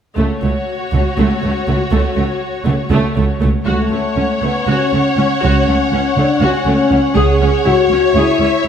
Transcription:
0.17 C#2 A3 F#4 C#5
0.42 C#2 A3
0.93 C#2 A3
1.18 C#2 A3
1.43 C#2 A3
1.67 C#2 A3
1.91 C#2 A3
2.16 C#2 A3
2.66 C#2 A3
2.91 C#2 A3
3.16 C#2 A3
3.41 C#2 A3
3.66 C#2 A3 F#4 C#5 F#5
3.92 C#2 A3
4.16 C#2 C#4
4.43 C#2 A3 B3
4.68 C#2 C#4 F#4
4.93 C#2 A3
5.18 C#2 C#4
5.42 C#2 C#4 F#4
5.67 C#2 A3
5.92 C#2 C#4
6.16 C#2 A3 D4
6.41 C#2 C#4 F#4
6.66 C#2 A3
6.91 C#2 C#4
7.15 C#2 G#4 C#5
7.40 C#2 C#4
7.65 C#2 E4 F#4
7.90 C#2 C#4
8.15 C#2 E4 G#4 E5
8.40 C#2 C#4

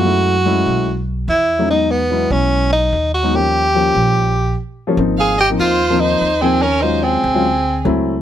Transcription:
Already playing: F#2 F#4
0.04 G#3 A3 C#4 E4
0.45 G#3 A3 C#4 E4
0.66 B1
1.28 E2 E4
1.58 F#3 A3 C#4 D#4
1.69 F#3 G#3 B3 D#4
1.91 B3
2.10 F#3 G#3 B3 E4
2.30 B1 C#4
2.72 D#4
2.92 D#2
3.14 F#4
3.23 F#3 G#3 B3 D#4
3.34 F3 G3 A#3 C#4 G4
3.74 F3 G3 A#3 C#4
3.95 A#1
4.87 F3 G3 A#3 C#4
4.97 G#1 F3 A#3 C4 D#4
5.18 G#4 F5
5.38 G4 D#5
5.49 F3 A#3 C4 D#4
5.59 D#2 F4 C5
5.90 F3 A#3 C4 D#4
6.00 D#4 C5
6.21 D#2
6.41 F3 A#3 C4 D#4 G#4
6.62 C#4 A#4
6.81 F#3 G#3 C#4 D#4 F4 C5
7.03 C4 G#4
7.24 D2
7.34 F#3 G#3 C#4 F4
7.85 C#2 F#3 A3 C4 E4

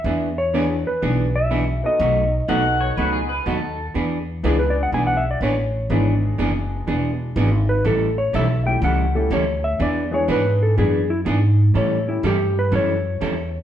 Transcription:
Already playing: E5
0.04 E2 E3 B3 D4 G#4
0.38 C#5
0.54 E3 B3 D4 E4 G#4
0.87 B4
1.02 B1 E3 B3 D4 G#4
1.36 E5
1.51 E3 B3 D4 G#4
1.84 B3 D#4 F#4 A4 D#5
2.00 B1 B2 F#3 A3 D#4 F#4
2.48 B1 B2 F#3 A3 B3 D#4 F#4 A4 F#5
2.81 C#5
2.97 C#2 B2 F#3 A3 D#4 F#4 B4
3.13 G#4
3.29 B4
3.46 D#2 B2 F#3 A3 D#4 F#4 A4
3.94 E2 E3 B3 D4 G#4
4.43 C#2 E3 G#3 B3 D4 E4 G#4
4.59 B4
4.70 D5
4.83 F#5
4.92 B1 E3 B3 D4 G#4 G#5
5.07 F#5
5.17 E5
5.31 D5
5.41 A1 E3 B3 D4 G#4 C#5
5.90 G#1 E3 G#3 B3 D4 E4 G#4
6.38 F#1 E3 B3 D4 G#4
6.87 E1 E3 B3 D4 G#4
7.36 G#1 E3 B3 D4 G#4
7.69 B4
7.84 A1 E3 G3 C#4 E4 A4
8.18 C#5
8.33 B1 E3 G3 C#4 E4 A4 E5
8.65 G3 A3 C#4 E4 G4 G5
8.82 C#2 E3 G3 C#4 E4 A4 F#5
9.15 G3 A3 C#4 E4 G4 A4
9.30 D2 E3 G3 C#4 E4 A4 C#5
9.64 E5
9.79 E2 E3 B3 D4 G#4 D5
10.11 G#3 B3 D4 E4 G#4 C#5
10.28 G#2 E3 B3 D4 G#4 B4
10.63 A4
10.77 F#2 E3 B3 D4 G#4
11.10 E4
11.25 G#2 E3 B3 D4 G#4
11.74 A2 E3 G3 C#4 E4 A4 C#5
12.07 G3 A3 C#4 E4 G4
12.23 G2 E3 G3 C#4 E4 G4 A4
12.59 B4
12.71 F#2 E3 G3 C#4 E4 A4
12.75 C#5
13.21 E2 E3 G3 C#4 E4 A4

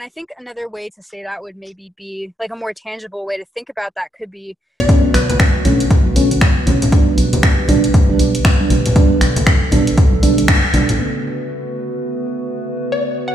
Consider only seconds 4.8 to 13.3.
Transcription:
Already playing: A3 B3 F#4 B4
4.80 D5
4.89 D3 A3 B3 C#4, kick, closed hi-hat
5.14 B1 B4, finger snap, open hi-hat
5.30 B4, closed hi-hat, high conga
5.40 finger snap, kick, closed hi-hat
5.65 B1 D3 A3 B3 C#4, open hi-hat, low conga
5.80 closed hi-hat
5.91 kick, closed hi-hat, high conga
6.06 B1
6.16 B1 D3 A3 B3 C#4, open hi-hat
6.31 D3 A3 B3 C#4, closed hi-hat
6.41 finger snap, kick, closed hi-hat
6.67 B1 D3 A3 B3 C#4, open hi-hat, high conga
6.82 closed hi-hat, low conga
6.92 D3 G3 B3 D4 G4, kick, closed hi-hat
7.18 B1, open hi-hat
7.33 closed hi-hat, high conga
7.43 finger snap, kick, closed hi-hat
7.68 B1 D3 G3 B3 D4, open hi-hat, low conga
7.84 closed hi-hat
7.94 kick, closed hi-hat, high conga
8.09 B1 D3 G3 B3 D4
8.19 B1, open hi-hat
8.35 closed hi-hat
8.45 finger snap, kick, closed hi-hat
8.60 D3 G3 B3 D4
8.70 B1, open hi-hat, high conga
8.86 closed hi-hat, low conga
8.95 D3 G3 B3 D4 A4, kick, closed hi-hat
9.21 B1, finger snap, open hi-hat
9.36 closed hi-hat, high conga
9.47 finger snap, kick, closed hi-hat
9.72 B1 D3 G3 B3 D4, open hi-hat, low conga
9.87 closed hi-hat
9.98 kick, closed hi-hat, high conga
10.13 B1
10.23 B1 D3 G3 B3 D4, open hi-hat
10.38 D3 G3 B3 D4, closed hi-hat
10.48 finger snap, kick, closed hi-hat
10.73 B1 D3 G3 B3 D4, open hi-hat, high conga
10.89 closed hi-hat, low conga
10.98 C#3 D3 A3 B3 F#4 B4
11.25 open hi-hat
11.75 open hi-hat
12.26 open hi-hat
12.77 open hi-hat
12.92 D5
13.28 F#5, open hi-hat

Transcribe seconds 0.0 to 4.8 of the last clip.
I think another way to say that would maybe be like a more tangible way to think about that could be,